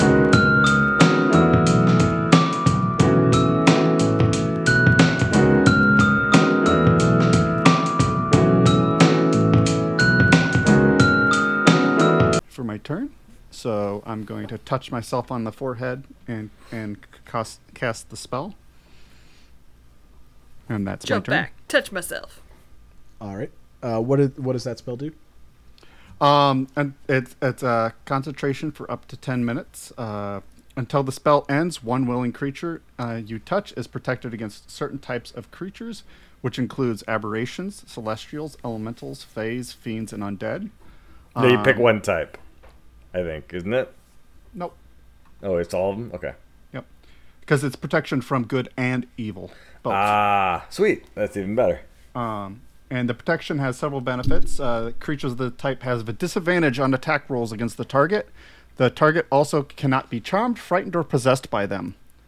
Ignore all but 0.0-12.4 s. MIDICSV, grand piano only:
0, 0, Header, 1, 2, 480
1, 0, Start_track
1, 0, Tempo, 666667
1, 240, Time_signature, 4, 2, 24, 8
1, 8922, End_track
2, 0, Start_track
2, 0, Title_t, "Grand piano"
2, 0, Program_c, 0, 0
2, 0, Control_c, 0, 64, 127
2, 0, Note_on_c, 0, 51, 92
2, 0, Note_on_c, 0, 56, 85
2, 0, Note_on_c, 0, 59, 76
2, 7, Note_on_c, 0, 61, 82
2, 10, Control_c, 0, 64, 0
2, 14, Note_on_c, 0, 66, 102
2, 136, Control_c, 0, 64, 127
2, 604, Note_off_c, 0, 51, 0
2, 608, Note_off_c, 0, 56, 0
2, 611, Note_off_c, 0, 59, 0
2, 615, Note_off_c, 0, 61, 0
2, 619, Note_off_c, 0, 66, 0
2, 709, Note_on_c, 0, 51, 89
2, 716, Note_on_c, 0, 56, 83
2, 723, Note_on_c, 0, 59, 81
2, 730, Note_on_c, 0, 61, 88
2, 737, Note_on_c, 0, 66, 103
2, 934, Note_on_c, 0, 52, 99
2, 938, Note_off_c, 0, 59, 0
2, 941, Note_on_c, 0, 57, 87
2, 949, Note_on_c, 0, 59, 90
2, 952, Note_off_c, 0, 66, 0
2, 954, Note_off_c, 0, 51, 0
2, 955, Note_on_c, 0, 62, 85
2, 958, Note_off_c, 0, 56, 0
2, 962, Note_on_c, 0, 66, 103
2, 965, Note_off_c, 0, 61, 0
2, 969, Control_c, 0, 64, 0
2, 1101, Control_c, 0, 64, 127
2, 1744, Note_off_c, 0, 52, 0
2, 1748, Note_off_c, 0, 57, 0
2, 1752, Note_off_c, 0, 59, 0
2, 1755, Note_off_c, 0, 62, 0
2, 1759, Note_off_c, 0, 66, 0
2, 2144, Note_on_c, 0, 51, 73
2, 2151, Note_on_c, 0, 57, 83
2, 2158, Note_on_c, 0, 59, 78
2, 2165, Note_on_c, 0, 61, 82
2, 2169, Control_c, 0, 64, 0
2, 2172, Note_on_c, 0, 66, 102
2, 2190, Note_on_c, 0, 52, 90
2, 2209, Note_off_c, 0, 51, 0
2, 2275, Control_c, 0, 64, 127
2, 2567, Note_off_c, 0, 57, 0
2, 2570, Note_off_c, 0, 59, 0
2, 2574, Note_off_c, 0, 61, 0
2, 2578, Note_off_c, 0, 66, 0
2, 2587, Note_off_c, 0, 52, 0
2, 2646, Note_on_c, 0, 52, 87
2, 2652, Note_on_c, 0, 57, 76
2, 2660, Note_on_c, 0, 59, 75
2, 2666, Note_on_c, 0, 61, 81
2, 2673, Note_on_c, 0, 66, 95
2, 3440, Note_off_c, 0, 52, 0
2, 3444, Note_off_c, 0, 57, 0
2, 3447, Note_off_c, 0, 59, 0
2, 3451, Note_off_c, 0, 61, 0
2, 3454, Note_off_c, 0, 66, 0
2, 3825, Note_on_c, 0, 51, 94
2, 3832, Note_on_c, 0, 56, 86
2, 3839, Note_on_c, 0, 59, 76
2, 3846, Note_on_c, 0, 61, 83
2, 3848, Control_c, 0, 64, 0
2, 3853, Note_on_c, 0, 66, 106
2, 3981, Control_c, 0, 64, 127
2, 4444, Note_off_c, 0, 51, 0
2, 4448, Note_off_c, 0, 56, 0
2, 4451, Note_off_c, 0, 59, 0
2, 4455, Note_off_c, 0, 61, 0
2, 4458, Note_off_c, 0, 66, 0
2, 4547, Note_on_c, 0, 51, 87
2, 4555, Note_on_c, 0, 56, 84
2, 4563, Note_on_c, 0, 59, 79
2, 4570, Note_on_c, 0, 61, 85
2, 4576, Note_on_c, 0, 66, 102
2, 4773, Note_on_c, 0, 52, 98
2, 4777, Note_off_c, 0, 59, 0
2, 4780, Note_on_c, 0, 57, 92
2, 4787, Note_on_c, 0, 59, 86
2, 4791, Note_off_c, 0, 66, 0
2, 4794, Note_off_c, 0, 51, 0
2, 4795, Note_on_c, 0, 62, 87
2, 4797, Note_off_c, 0, 56, 0
2, 4802, Note_on_c, 0, 66, 99
2, 4805, Note_off_c, 0, 61, 0
2, 4810, Control_c, 0, 64, 0
2, 4917, Control_c, 0, 64, 127
2, 5584, Note_off_c, 0, 52, 0
2, 5587, Note_off_c, 0, 57, 0
2, 5591, Note_off_c, 0, 59, 0
2, 5595, Note_off_c, 0, 62, 0
2, 5598, Note_off_c, 0, 66, 0
2, 5981, Note_on_c, 0, 51, 72
2, 5988, Note_on_c, 0, 57, 81
2, 5996, Note_on_c, 0, 59, 76
2, 6003, Note_on_c, 0, 61, 83
2, 6008, Control_c, 0, 64, 0
2, 6009, Note_on_c, 0, 66, 103
2, 6029, Note_on_c, 0, 52, 92
2, 6048, Note_off_c, 0, 51, 0
2, 6138, Control_c, 0, 64, 127
2, 6406, Note_off_c, 0, 57, 0
2, 6410, Note_off_c, 0, 59, 0
2, 6413, Note_off_c, 0, 61, 0
2, 6416, Note_off_c, 0, 66, 0
2, 6426, Note_off_c, 0, 52, 0
2, 6484, Note_on_c, 0, 52, 88
2, 6492, Note_on_c, 0, 57, 77
2, 6498, Note_on_c, 0, 59, 73
2, 6506, Note_on_c, 0, 61, 79
2, 6512, Note_on_c, 0, 66, 95
2, 7280, Note_off_c, 0, 52, 0
2, 7283, Note_off_c, 0, 57, 0
2, 7286, Note_off_c, 0, 59, 0
2, 7290, Note_off_c, 0, 61, 0
2, 7293, Note_off_c, 0, 66, 0
2, 7665, Note_on_c, 0, 51, 88
2, 7673, Note_on_c, 0, 56, 85
2, 7680, Note_on_c, 0, 59, 74
2, 7687, Note_on_c, 0, 61, 83
2, 7690, Control_c, 0, 64, 0
2, 7694, Note_on_c, 0, 66, 106
2, 7835, Control_c, 0, 64, 127
2, 8284, Note_off_c, 0, 51, 0
2, 8288, Note_off_c, 0, 56, 0
2, 8291, Note_off_c, 0, 59, 0
2, 8295, Note_off_c, 0, 61, 0
2, 8299, Note_off_c, 0, 66, 0
2, 8389, Note_on_c, 0, 51, 87
2, 8397, Note_on_c, 0, 56, 82
2, 8404, Note_on_c, 0, 59, 80
2, 8411, Note_on_c, 0, 61, 85
2, 8418, Note_on_c, 0, 66, 102
2, 8614, Note_on_c, 0, 52, 96
2, 8617, Note_off_c, 0, 59, 0
2, 8621, Note_on_c, 0, 57, 91
2, 8628, Note_on_c, 0, 59, 92
2, 8631, Note_off_c, 0, 66, 0
2, 8635, Note_off_c, 0, 51, 0
2, 8636, Note_on_c, 0, 62, 86
2, 8638, Note_off_c, 0, 56, 0
2, 8642, Note_on_c, 0, 66, 100
2, 8646, Note_off_c, 0, 61, 0
2, 8650, Control_c, 0, 64, 0
2, 8792, Control_c, 0, 64, 127
2, 8922, Note_off_c, 0, 52, 0
2, 8922, Note_off_c, 0, 57, 0
2, 8922, Note_off_c, 0, 59, 0
2, 8922, Note_off_c, 0, 62, 0
2, 8922, Note_off_c, 0, 66, 0
2, 8922, End_track
0, 0, End_of_file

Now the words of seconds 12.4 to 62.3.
for my turn. So I'm going to touch myself on the forehead and and cast cast the spell. And that's Jump my turn. back. Touch myself. All right. Uh, what, did, what does that spell do? Um, and it's it's a concentration for up to ten minutes. Uh, until the spell ends, one willing creature uh, you touch is protected against certain types of creatures, which includes aberrations, celestials, elementals, fays, fiends, and undead. No, you pick Um, one type. I think, isn't it? Nope. Oh, it's all of them? Okay. Yep. Because it's protection from good and evil. Both. Ah, sweet. That's even better. Um, and the protection has several benefits. Uh, creatures of the type has a disadvantage on attack rolls against the target. The target also cannot be charmed, frightened, or possessed by them.